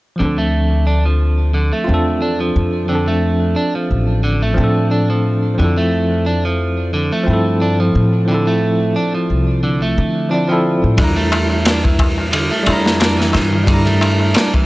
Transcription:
0.16 clean electric guitar D3, tine electric piano F3 C4
0.20 upright bass D2, tine electric piano D4
0.25 tine electric piano A4
0.38 clean electric guitar A3
0.87 clean electric guitar D4
1.05 clean electric guitar F3
1.54 clean electric guitar D3
1.73 clean electric guitar A3
1.84 tine electric piano C4 F4
1.89 upright bass E2, tine electric piano D4
1.94 tine electric piano A4
2.22 clean electric guitar D4
2.40 clean electric guitar F3
2.56 upright bass F2
2.86 clean electric guitar D3, tine electric piano F3 C4
2.92 tine electric piano D4 A4
3.08 clean electric guitar A3
3.56 clean electric guitar D4
3.75 clean electric guitar F3
3.91 upright bass A1
4.24 clean electric guitar D3
4.42 clean electric guitar A3
4.54 upright bass A2, tine electric piano F3 C4
4.60 tine electric piano D4 A4
4.91 clean electric guitar D4
5.10 clean electric guitar F3
5.55 tine electric piano F3 C4
5.59 upright bass F2, clean electric guitar D3, tine electric piano E4
5.64 tine electric piano A4
5.78 clean electric guitar A3
6.26 clean electric guitar D4
6.45 clean electric guitar F3
6.94 clean electric guitar D3
7.12 clean electric guitar A3
7.23 tine electric piano F3 C4
7.28 upright bass G2, tine electric piano E4
7.33 tine electric piano A4
7.62 clean electric guitar D4
7.80 clean electric guitar F3
7.95 upright bass A2
8.25 clean electric guitar D3, tine electric piano F3 C4
8.31 tine electric piano E4 A4
8.47 clean electric guitar A3
8.96 clean electric guitar D4
9.15 clean electric guitar F3
9.30 upright bass C2
9.63 clean electric guitar D3
9.82 clean electric guitar A3
9.98 upright bass D3
10.29 tine electric piano F3 C4 E4, clean electric guitar D4
10.34 tine electric piano D5
10.48 tine electric piano F3 C4 E4, clean electric guitar F3
10.53 tine electric piano A4
10.84 upright bass A2
10.94 clean electric guitar D3, tine electric piano G3 D4, kick, ride, darbuka tek
10.98 upright bass E2, tine electric piano E4
11.04 tine electric piano A#5
11.16 clean electric guitar A3
11.32 ride, darbuka tek
11.50 darbuka tek
11.65 clean electric guitar D4, snare, ride, darbuka tek
11.84 clean electric guitar E3, kick, darbuka tek
11.99 kick, ride, darbuka tek
12.18 darbuka tek
12.33 clean electric guitar D3, ride, darbuka tek
12.51 clean electric guitar A3
12.63 tine electric piano G3 D4, ride
12.67 upright bass F2, tine electric piano E4, darbuka tek
12.73 tine electric piano A#5
12.86 snare, darbuka tek
13.00 clean electric guitar D4, snare, ride, darbuka tek
13.19 clean electric guitar E3, snare
13.33 upright bass G2, snare, ride, darbuka tek
13.52 darbuka tek, darbuka dum
13.64 clean electric guitar D3, tine electric piano G3 D4, kick, ride
13.68 tine electric piano E4, darbuka tek
13.74 tine electric piano A#5
13.86 clean electric guitar A3, ride, darbuka dum
14.01 ride, darbuka tek
14.20 darbuka tek
14.34 clean electric guitar D4, snare, ride, darbuka tek
14.54 clean electric guitar E3, kick, darbuka tek

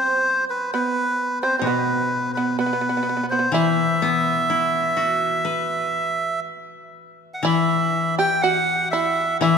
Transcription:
Already playing: koto F#3, shamisen C4, melodica C5
0.50 melodica B4
0.74 shamisen B3, melodica B4
1.42 shamisen C4, melodica C5
1.57 shamisen C4, melodica C5
1.62 koto B2, melodica B4
1.67 shamisen B3
2.34 shamisen B3, melodica B4
2.59 shamisen B3, melodica B4
2.66 shamisen B3
2.73 shamisen B3
2.81 shamisen B3
2.89 shamisen B3
2.97 shamisen B3
3.03 shamisen B3
3.09 shamisen B3
3.17 shamisen B3
3.23 shamisen B3
3.30 shamisen B3, melodica C5
3.39 shamisen B3
3.52 koto E3, shamisen E4, melodica E5
4.02 koto B3
4.50 koto E4
4.92 shamisen D#4
4.97 koto F#4
5.10 shamisen D4
5.28 shamisen C#4
5.45 shamisen C4, koto B4
7.34 melodica F#5
7.43 koto E3, shamisen E4, melodica E5
8.19 shamisen G4, melodica G5
8.42 shamisen F#4, melodica F#5
8.91 shamisen E4, melodica E5
9.41 koto E3, shamisen E4, melodica E5

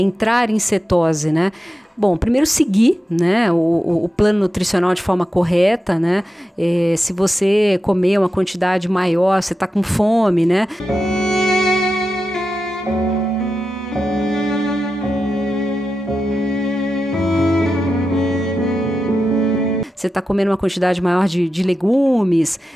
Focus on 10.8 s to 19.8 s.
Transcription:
Already playing: grand piano B1 G#4 D5 G#5, cello D4
10.88 grand piano C#2 G#4 C#5 F5, cello F#4
12.34 cello F4
12.86 grand piano D2 F#4 C#5 F#5, cello A3
13.40 cello B3
13.92 grand piano C#2 G#4 C#5 F#5, cello D4
15.02 grand piano C#2 G#4 C#5 F#5, cello C#4
16.07 grand piano C#2 G#4 C#5 F5, cello C#4
17.13 grand piano F#2, cello E4
17.37 grand piano C#3
17.61 grand piano A3
17.66 cello D4
17.85 cello B3, grand piano C#4
18.11 grand piano A3, cello C#4
18.34 grand piano C#4
18.58 grand piano A3, cello B3
18.84 grand piano C#3
19.07 cello A3, grand piano A3
19.30 grand piano C#4
19.54 grand piano A3
19.80 grand piano C#3

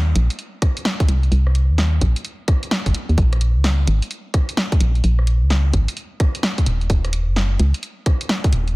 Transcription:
Already playing: fm bass D#2
0.16 fm bass A#1, closed hi-hat
0.30 closed hi-hat
0.39 closed hi-hat
0.62 kick, cross-stick, closed hi-hat
0.77 closed hi-hat
0.85 snare
1.00 kick, closed hi-hat
1.08 fm bass C2, closed hi-hat
1.23 closed hi-hat
1.32 fm bass C2, closed hi-hat
1.47 cross-stick
1.55 closed hi-hat
1.70 fm bass D#2
1.78 snare
2.01 fm bass A#1, kick, closed hi-hat
2.16 closed hi-hat
2.25 closed hi-hat
2.48 kick, cross-stick, closed hi-hat
2.63 closed hi-hat
2.71 snare
2.86 fm bass G1, kick, closed hi-hat
2.94 closed hi-hat
3.09 fm bass D#2, closed hi-hat
3.18 fm bass A#1, kick, closed hi-hat
3.33 cross-stick, closed hi-hat
3.41 closed hi-hat
3.56 fm bass C#2
3.64 snare
3.87 fm bass G#1, closed hi-hat
4.02 closed hi-hat
4.11 closed hi-hat
4.34 kick, cross-stick, closed hi-hat
4.49 closed hi-hat
4.57 snare
4.72 kick, closed hi-hat
4.80 fm bass A#1, closed hi-hat
4.95 closed hi-hat
5.04 fm bass A#1, closed hi-hat
5.19 cross-stick
5.27 closed hi-hat
5.42 fm bass C#2
5.50 snare
5.74 fm bass G#1, kick, closed hi-hat
5.88 closed hi-hat
5.97 closed hi-hat
6.20 kick, cross-stick, closed hi-hat
6.35 closed hi-hat
6.43 snare
6.58 kick, closed hi-hat
6.66 fm bass D#1, closed hi-hat
6.81 closed hi-hat
6.90 fm bass D#1, kick, closed hi-hat
7.05 cross-stick, closed hi-hat
7.13 closed hi-hat
7.28 fm bass F#1
7.36 snare
7.59 fm bass C#2, closed hi-hat
7.74 closed hi-hat
7.83 closed hi-hat
8.06 kick, cross-stick, closed hi-hat
8.21 closed hi-hat
8.29 snare
8.44 kick, closed hi-hat
8.53 fm bass D#1, closed hi-hat
8.68 closed hi-hat

